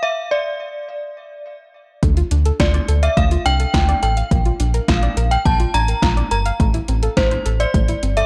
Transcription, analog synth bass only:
2.03 2.23 D2 loud
2.31 2.51 D2 medium
2.60 2.80 D2 loud
2.88 3.08 D2 loud
3.17 3.37 D2 loud
3.46 3.66 C2 medium
3.74 3.94 D2 loud
4.03 4.23 A1 loud
4.31 4.51 A#1 loud
4.60 4.80 A#1 loud
4.88 5.08 A#1 medium
5.17 5.37 A#1 loud
5.46 5.66 A#1 loud
5.74 5.94 A1 loud
6.02 6.23 A#1 loud
6.31 6.51 G1 medium
6.60 6.80 A1 loud
6.88 7.08 A1 loud
7.17 7.37 A1 loud
7.46 7.66 A1 medium
7.74 7.94 A1 loud
8.03 8.23 G1 medium

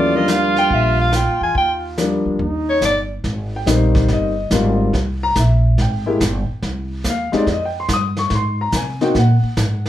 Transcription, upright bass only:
0.00 0.66 D#2 medium
0.70 1.23 A#1 medium
1.27 1.40 D#2 medium
1.41 1.54 E2 medium
1.55 2.22 D#2 medium
2.25 2.38 D2 medium
2.40 2.79 D#2 medium
2.81 3.21 G1 medium
3.24 3.65 G#1 medium
3.66 4.07 A#1 medium
4.08 4.49 G1 medium
4.51 4.92 G#1 loud
4.93 5.34 C2 medium
5.36 5.77 A#1 medium
5.78 6.19 G#1 medium
6.20 6.47 G1 medium
6.49 muted upright bass stroke soft
6.63 7.03 C2 medium
7.04 7.31 D#2 medium
7.33 muted upright bass stroke soft
7.46 7.88 F2 medium
7.88 8.30 G2 medium
8.30 8.72 G#2 medium
8.73 9.14 C3 medium
9.14 9.41 A#2 medium
9.43 muted upright bass stroke soft
9.57 9.88 G#2 medium

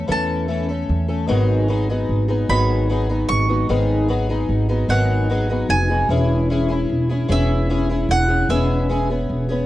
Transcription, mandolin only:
0.00 0.10 A5 medium
0.12 0.97 A5 medium
2.50 3.28 B5 medium
3.29 3.66 C#6 medium
4.90 5.66 F#5 medium
5.70 6.07 G#5 medium
7.32 8.07 E5 medium
8.11 8.48 F#5 medium
8.50 9.66 E5 medium

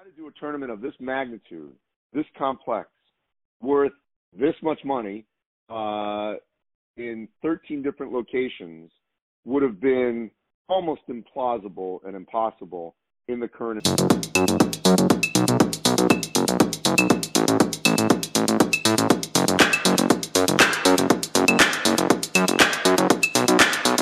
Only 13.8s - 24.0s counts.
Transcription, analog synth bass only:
13.85 13.95 F#1 loud
13.98 14.07 F#1 medium
14.35 14.45 F#2 medium
14.48 14.57 F#1 medium
14.85 14.95 F#2 loud
14.98 15.07 F#1 medium
15.35 15.45 B1 loud
15.48 15.57 B1 medium
15.85 15.95 B1 loud
15.98 16.07 B1 medium
16.35 16.45 F#1 medium
16.48 16.57 B1 medium
16.85 16.95 F#1 loud
16.98 17.07 B1 medium
17.35 17.45 A1 loud
17.48 17.57 A1 medium
17.85 17.95 A1 loud
17.98 18.07 A1 medium
18.35 18.45 A1 loud
18.48 18.57 A1 medium
18.85 18.95 A2 medium
18.98 19.07 A1 medium
19.35 19.45 F#1 loud
19.48 19.57 F#1 medium
19.85 19.95 F#1 loud
19.98 20.07 F#1 medium
20.35 20.45 F#2 medium
20.48 20.57 F#1 medium
20.85 20.95 F#2 loud
20.98 21.07 F#1 medium
21.35 21.45 F#1 loud
21.48 21.57 F#1 medium
21.85 21.95 F#1 loud
21.98 22.07 F#1 medium
22.35 22.45 F#2 medium
22.48 22.57 F#1 medium
22.85 22.95 F#2 loud
22.98 23.07 F#1 medium
23.35 23.45 B1 loud
23.48 23.57 B1 medium
23.85 23.95 B1 loud

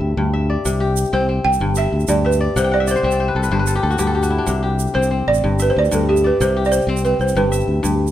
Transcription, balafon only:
1.14 1.43 C5 medium
1.45 1.74 G5 loud
1.78 2.10 E5 medium
2.09 2.23 D5 medium
2.26 2.55 B4 medium
2.58 2.73 C5 medium
2.74 2.89 D5 medium
2.91 3.04 C5 medium
3.06 3.50 C5 medium
4.95 5.25 C5 loud
5.28 5.57 D5 loud
5.62 5.69 B4 medium
5.70 5.73 C5 medium
5.79 5.92 D5 medium
5.95 6.09 A4 medium
6.09 6.25 G4 medium
6.27 6.41 B4 medium
6.41 6.65 C5 medium
6.66 6.73 D5 medium
6.72 7.04 C5 loud
7.05 7.19 B4 medium
7.21 7.36 C5 medium
7.37 7.96 B4 medium

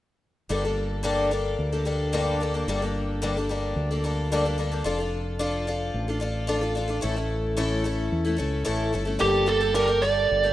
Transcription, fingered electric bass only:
0.50 1.55 G1 medium
1.59 2.64 D2 medium
2.68 3.73 G1 medium
3.76 4.81 D2 medium
4.85 5.90 F1 medium
5.94 6.99 A1 medium
7.04 8.08 A1 medium
8.12 8.37 E2 loud
8.40 8.64 C#2 medium
8.68 8.92 A1 medium
8.94 9.18 G1 medium
9.21 10.26 G1 medium
10.31 10.52 G1 medium

